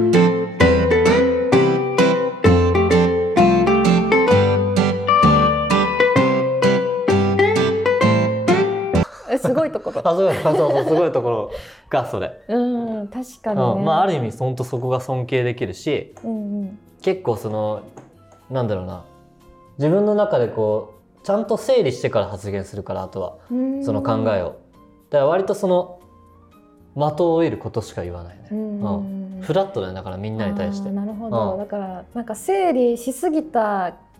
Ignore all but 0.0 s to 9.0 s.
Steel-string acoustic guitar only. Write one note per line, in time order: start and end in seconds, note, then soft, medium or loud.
0.13 0.25 D3 medium
0.13 0.25 F3 medium
0.13 0.25 C4 medium
0.13 0.25 D4 medium
0.13 0.26 A4 medium
0.60 0.83 E3 medium
0.60 0.82 G3 medium
0.60 0.83 C4 medium
0.60 0.83 E4 medium
0.60 0.83 B4 medium
1.05 1.18 E3 medium
1.05 1.18 G3 medium
1.05 1.18 C4 medium
1.05 1.18 E4 medium
1.05 1.18 B4 medium
1.52 1.75 E3 medium
1.52 1.75 G3 medium
1.52 1.75 C4 medium
1.52 1.76 E4 medium
1.52 1.75 B4 medium
1.98 2.11 E3 medium
1.98 2.11 G3 medium
1.98 2.11 C4 medium
1.98 2.11 E4 medium
1.98 2.11 B4 medium
2.46 2.68 F3 medium
2.46 2.68 C4 medium
2.46 2.68 D4 medium
2.46 2.68 A4 medium
2.91 3.03 F3 medium
2.91 3.04 C4 medium
2.91 3.04 D4 medium
2.91 3.04 A4 medium
3.38 3.60 F3 medium
3.38 3.60 C4 medium
3.38 3.61 D4 medium
3.38 3.61 A4 medium
3.84 3.96 F3 medium
3.84 3.97 C4 medium
3.84 3.97 D4 medium
3.84 3.97 A4 medium
4.31 4.53 D3 medium
4.31 4.54 G3 medium
4.31 4.53 B3 medium
4.31 4.54 D4 medium
4.31 4.54 G4 medium
4.76 4.89 D3 medium
4.76 4.89 G3 medium
4.76 4.89 B3 medium
4.76 4.89 D4 medium
4.76 4.89 G4 medium
5.22 5.46 D3 medium
5.22 5.46 G3 medium
5.22 5.46 B3 medium
5.22 5.46 D4 medium
5.22 5.46 G4 medium
5.70 5.82 D3 medium
5.70 5.82 G3 medium
5.70 5.82 B3 medium
5.70 5.82 D4 medium
5.70 5.82 G4 medium
6.16 6.39 C3 medium
6.16 6.39 G3 medium
6.16 6.39 B3 medium
6.16 6.39 E4 medium
6.16 6.39 G4 medium
6.63 6.75 C3 medium
6.63 6.75 G3 medium
6.63 6.75 B3 medium
6.63 6.75 E4 medium
6.63 6.75 G4 medium
7.10 7.32 C3 medium
7.10 7.32 G3 medium
7.10 7.32 B3 medium
7.10 7.32 E4 medium
7.10 7.32 G4 medium
7.55 7.67 C3 medium
7.55 7.68 G3 medium
7.55 7.68 B3 medium
7.55 7.68 E4 medium
7.55 7.68 G4 medium
8.01 8.24 E3 medium
8.01 8.24 G3 medium
8.01 8.24 C4 medium
8.01 8.24 E4 medium
8.01 8.24 A4 medium
8.48 8.60 E3 medium
8.48 8.60 G3 medium
8.48 8.60 C4 medium
8.48 8.60 E4 medium
8.48 8.60 A4 medium
8.95 9.03 E3 medium
8.95 9.03 G3 medium
8.95 9.03 C4 medium
8.95 9.03 E4 medium
8.95 9.03 A4 medium